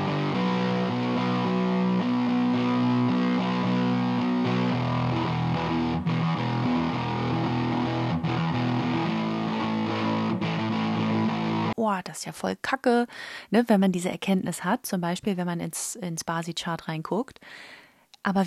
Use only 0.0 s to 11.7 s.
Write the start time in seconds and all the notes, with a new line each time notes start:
0.07 G2 D3 G3
0.34 B2 F#3 B3
0.89 B2 F#3 B3
1.16 B2 F#3 B3
1.45 B2 F#3 B3
2.00 B2 F#3 B3
2.27 B2 F#3 B3
2.54 B2 F#3 B3
3.09 B2 F#3 B3
3.37 B2 F#3 B3
3.63 B2 F#3 B3
4.19 B2 F#3 B3
4.45 B2 F#3 B3
4.71 E2 B2 E3
5.12 E3
5.17 B2
5.23 E2 B2
5.27 E3
5.52 E2 B2
5.57 E3
5.67 B2 E3
5.95 muted distorted electric guitar stroke
6.06 E2 B2
6.10 E3
6.21 muted distorted electric guitar stroke
6.35 E2 B2 E3
6.63 E2 B2 E3
6.76 B2 E3
6.90 E2 B2
6.94 E3
7.32 B2 E3
7.43 E2 B2
7.48 E3
7.71 E2 B2 E3
7.82 E3
7.86 B2
8.11 muted distorted electric guitar stroke
8.24 E2 B2
8.28 E3
8.37 muted distorted electric guitar stroke
8.51 E2 B2 E3
8.78 E2 B2 E3
8.93 B2 E3
9.05 A2 E3
9.09 A3
9.47 E3 A3
9.60 A2 E3
9.64 A3
9.87 A2 E3 A3
10.01 E3 A3
10.30 muted distorted electric guitar stroke
10.41 A2 E3 A3
10.58 muted distorted electric guitar stroke
10.70 A2 E3 A3
10.96 A2 E3
11.00 A3
11.11 E3 A3
11.25 A2 E3 A3
11.65 A3
11.69 E3